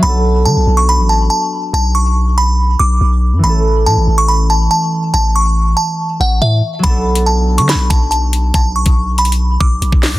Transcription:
<<
  \new Staff \with { instrumentName = "Synth bell" } { \time 4/4 \key b \minor \tempo 4 = 141 b''4 a''8. cis'''16 b''8 a''8 a''4 | a''8 cis'''4 b''4 d'''4. | b''4 a''8. cis'''16 b''8 a''8 a''4 | a''8 cis'''4 a''4 fis''8 e''4 |
b''4 a''8. cis'''16 b''8 a''8 a''4 | a''8 cis'''4 b''4 d'''4. | }
  \new Staff \with { instrumentName = "Harp" } { \time 4/4 \key b \minor <fis b d' a'>1~ | <fis b d' a'>1 | <e a cis' a'>1~ | <e a cis' a'>1 |
<fis b d' a'>1~ | <fis b d' a'>1 | }
  \new Staff \with { instrumentName = "808-style bass" } { \clef bass \time 4/4 \key b \minor b,,4 d16 b,,16 b,,8. a,,8. r4 | b,,2~ b,,8 b,,8 b,,8. fis,16 | a,,4 a,16 a,,16 a,,4. r4 | a,,4. r4 a,,8 a,8 r8 |
b,,4.~ b,,16 d16. b,,16. b,,4. | b,,8. b,,4.~ b,,16 b,,8 b,,16 b,,8 b,16 | }
  \new DrumStaff \with { instrumentName = "Drums" } \drummode { \time 4/4 r4 r4 r4 r4 | r4 r4 r4 r4 | r4 r4 r4 r4 | r4 r4 r4 r4 |
<hh bd>8. hh16 r8. hh16 <hc hh sn>8 <hh bd>8 hh8 hh8 | <hh bd>8. <hh bd>16 \tuplet 3/2 { r16 r16 r16 hh16 hh16 hh16 } r8 bd8 hh16 bd16 <hc hho sn>8 | }
>>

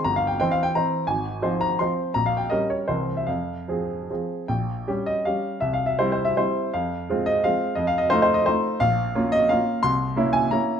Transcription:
\new Staff \with { instrumentName = "Grand piano" } { \time 3/4 \key f \minor \tempo 4 = 169 << { \tuplet 3/2 { bes''8 f''8 g''8 g''8 f''8 g''8 } bes''4 | aes''4. bes''8 c'''4 | \tuplet 3/2 { bes''8 f''8 g''8 } ees''8 des''8 c''8. e''16 | f''2 r4 |
g''4. ees''8 f''4 | \tuplet 3/2 { e''8 f''8 e''8 c''8 c''8 e''8 } c''4 | f''4. ees''8 f''4 | \tuplet 3/2 { ees''8 f''8 ees''8 c''8 c''8 ees''8 } c''4 |
f''4. ees''8 f''4 | c'''4. aes''8 bes''4 | } \\ { g,,4 <e c' c''>4 <e c' c''>4 | aes,,4 <f c' c''>4 <f c' c''>4 | bes,,4 <g des' bes'>4 <c, e c' bes'>4 | f,4 <f c' aes'>4 <f c' aes'>4 |
bes,,4 <g des' g'>4 <g des' g'>4 | c,4 <g c' e'>4 <g c' e'>4 | f,4 <aes c' f'>4 <aes c' f'>4 | f,4 <a ees' f'>4 <a ees' f'>4 |
bes,,4 <bes des' f'>4 <bes des' f'>4 | c,4 <bes des' e'>4 <bes des' e'>4 | } >> }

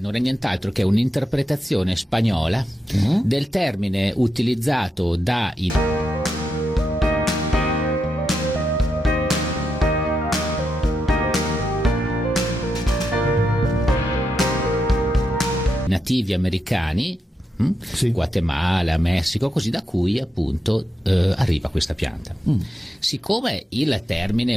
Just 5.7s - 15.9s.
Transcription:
<<
  \new Staff \with { instrumentName = "Soft synth lead" } { \time 4/4 \key ees \major \tempo 4 = 118 bes'8. c''16 bes'8 bes'8 ees''8 ees''4 r8 | c''8. d''16 c''8 ees''8 ees''8 c''4 r8 | ees''8. f''16 ees''8 c''8 bes'8. c''16 bes'8 g'8 | bes'8. c''8. bes'8 d''8 bes'16 bes'8. d''8 |
c''8 bes'8 c''8 bes'4 bes'16 bes'8. d''8 | }
  \new Staff \with { instrumentName = "Grand piano" } { \time 4/4 \key ees \major <bes ees' g' ees''>4. r4 <bes ees' g' ees''>4 <c' ees' g' ees''>8~ | <c' ees' g' ees''>4 r4. <c' ees' g' ees''>4 r8 | <bes ees' g' ees''>4. r4 <bes ees' g' ees''>4 r8 | <bes d' f' d''>4. r4 <bes d' f' d''>4 r8 |
<bes ees' g' c''>4 <bes ees' g' c''>4. r4. | }
  \new Staff \with { instrumentName = "Grand piano" } { \clef bass \time 4/4 \key ees \major ees4. r2 ees8~ | ees4 r2. | ees4. r2 r8 | bes,4. r2 r8 |
c4. r2 r8 | }
  \new Staff \with { instrumentName = "Fingered electric bass" } { \clef bass \time 4/4 \key ees \major ees,8 ees,8 ees,8 ees,8 ees,8 d,8 ees,8 ees,8~ | ees,8 ees,8 ees,8 ees,8 ees,8 ees,8 ees,8 d,8 | ees,8 ees,8 ees,8 ees,8 ees,8 d,8 ees,8 aes,,8 | bes,,8 bes,,8 bes,,8 bes,,8 bes,,8 aes,,8 bes,,8 bes,,8 |
c,8 c,8 c,8 bes,,8 c,8 c,8 c,8 c,8 | }
  \new DrumStaff \with { instrumentName = "Drums" } \drummode { \time 4/4 bd4 <hc sn>4 bd8 bd8 <hc sn>8 bd8 | r4 <hc sn>4 bd8 bd8 <hc sn>4 | bd4 <hc sn>4 bd8 bd8 <hc sn>4 | bd4 <hc sn>8. sn16 <bd sn>16 sn8 tommh16 toml8 tomfh16 tomfh16 |
<cymc bd>4 <hc sn>4 bd8 bd8 <hc sn>8 bd8 | }
>>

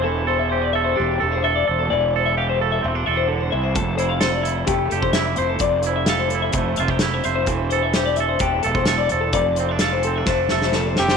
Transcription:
<<
  \new Staff \with { instrumentName = "Clean electric guitar" } { \time 4/4 \key f \major \tempo 4 = 129 a'8 c''16 e''16 c''16 d''16 e''16 c''16 g'8 a'16 c''16 e''16 d''16 c''16 a'16 | d''8 c''16 e''16 f''16 c''16 a'16 e''16 c''8 e''16 c''16 a'16 c''16 e''16 c''16 | a'8 c''16 f''16 c''16 d''16 e''16 c''16 g'8 a'16 c''16 e''16 d''16 c''16 a'16 | d''8 c''16 e''16 f''16 c''16 a'16 e''16 c''8 e''16 c''16 a'16 c''16 e''16 c''16 |
a'8 c''16 e''16 c''16 d''16 e''16 c''16 g'8 a'16 c''16 e''16 d''16 c''16 a'16 | d''8 c''16 e''16 f''16 c''16 a'16 e''16 c''8 e''16 c''16 a'16 c''16 e''16 c''16 | }
  \new Staff \with { instrumentName = "Trumpet" } { \time 4/4 \key f \major r1 | r1 | r1 | r1 |
r1 | r2. r8 g'8 | }
  \new Staff \with { instrumentName = "Clean electric guitar" } { \time 4/4 \key f \major << { r8 a'8 g'8 a'8 d'8 a'8 a'8 a'8 | r8 a'8 g'8 a'8 c'16 d'16 a'4. | r8 e'8 a'8 e'8 a8 g'8 e'8 c''8 | r8 e'8 a'8 e'8 a8 f'16 g'16 e'8 c''8 |
r8 a'8 g'8 a'8 d'8 a'8 a'8 a'8 | r8 c'16 d'16 a'8 c'16 d'16 a8 a'4. | } \\ { e1 | e2. d8 e8 | f,1 | f,1 |
e1 | f,2. bes,8 c8 | } >> }
  \new Staff \with { instrumentName = "Fingered electric bass" } { \clef bass \time 4/4 \key f \major e,,2 e,,8 e,,4 e,,8 | e,,2 e,,8 e,,4 c,8 | f,,2 f,,8 f,,4 f,,8 | f,,2 f,,8 f,,4 f,,8 |
e,,2 e,,8 e,,4 e,,8 | f,,2 f,,8 f,,4 f,,8 | }
  \new DrumStaff \with { instrumentName = "Drums" } \drummode { \time 4/4 r4 r4 r4 r4 | r4 r4 r4 r4 | <hh bd>8 hh8 <hh sn>8 hh8 <hh bd>8 hh16 bd16 <hh sn>8 hh8 | <hh bd>8 hh8 <hh sn>8 hh8 <hh bd>8 hh16 bd16 <hh sn>8 hh8 |
<hh bd>8 hh8 <hh sn>8 hh8 <hh bd>8 hh16 bd16 <hh sn>8 hh8 | <hh bd>8 hh8 <hh sn>8 hh8 <bd sn>8 sn16 sn16 sn8 sn16 sn16 | }
>>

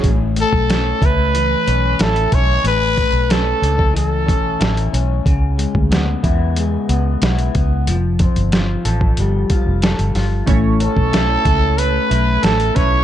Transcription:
<<
  \new Staff \with { instrumentName = "Trumpet" } { \time 4/4 \key a \major \tempo 4 = 92 r8 a'4 b'4. a'8 cis''8 | b'4 a'4 a'4. r8 | r1 | r1 |
r8 a'4. b'4 a'8 cis''8 | }
  \new Staff \with { instrumentName = "Synth keys" } { \time 4/4 \key a \major r1 | r1 | r1 | r1 |
<a cis' e' cis''>4. r2 <a cis' e' b'>8 | }
  \new Staff \with { instrumentName = "Clean electric guitar" } { \time 4/4 \key a \major a,8 a8 cis'8 e'8 e8 cis'8 e'8 cis'8 | a,8 a8 cis'8 d'16 e'16 e8 cis'8 e'8 cis'8 | cis8 gis8 b8 e'8 gis8 b8 e'8 b8 | f8 c'8 f'8 a'8 g8 f'8 a'8 f'8 |
a,8 cis'8 e'8 a'8 a8 e'8 a'8 e'8 | }
  \new Staff \with { instrumentName = "Fingered electric bass" } { \clef bass \time 4/4 \key a \major a,,8. b,,8. cis,4 b,,8 a,,8 b,,8 | a,,8. b,,8. cis,4 b,,8 a,,8 b,,8 | cis,8. d,8. e,4 cis,8 b,,8 cis,8 | f,,8. g,,8. a,,8 g,,8 r16 f,,8 g,,16 g,,8 |
a,,8. b,,8. cis,4 b,,8 a,,8 b,,8 | }
  \new DrumStaff \with { instrumentName = "Drums" } \drummode { \time 4/4 <hh bd>8 hh16 bd16 <hh sn>8 <hh bd>8 hh8 hh8 <hh sn>16 hh16 <hh bd>8 | hh8 <hh bd>8 <hh sn>8 hh16 bd16 hh8 <hh bd>8 <hh sn>16 hh16 hh8 | <hh bd>8 hh16 bd16 <hh sn>8 <hh bd>8 hh8 hh8 <hh sn>16 hh16 <hh bd>8 | hh8 <hh bd>16 hh16 <hh sn>8 hh16 bd16 hh8 <hh bd>8 <hh sn>16 hh16 <hho sn>8 |
<hh bd>8 hh16 bd16 <hh sn>8 <hh bd>8 hh8 hh8 <hh sn>16 hh16 <hh bd>8 | }
>>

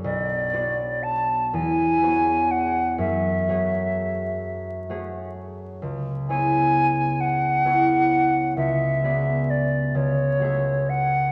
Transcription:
<<
  \new Staff \with { instrumentName = "Flute" } { \time 6/8 \key b \dorian \tempo 4. = 43 d''4 a''8 gis''4 fis''8 | e''2~ e''8 r8 | r8 gis''4 fis''4. | e''4 d''8 cis''4 fis''8 | }
  \new Staff \with { instrumentName = "Harp" } { \time 6/8 \key b \dorian <b,, d' fis' b'>8 <b d' fis' cis''>4 e,8 <b fis' gis' cis''>4 | fis,8 <a fis' gis' cis''>4. <a fis' gis' cis''>4 | cis,8 <b e' gis' cis''>4. <b e' gis' cis''>4 | cis,8 <b fis' gis' d''>4 cis,8 <a fis' gis' e''>4 | }
>>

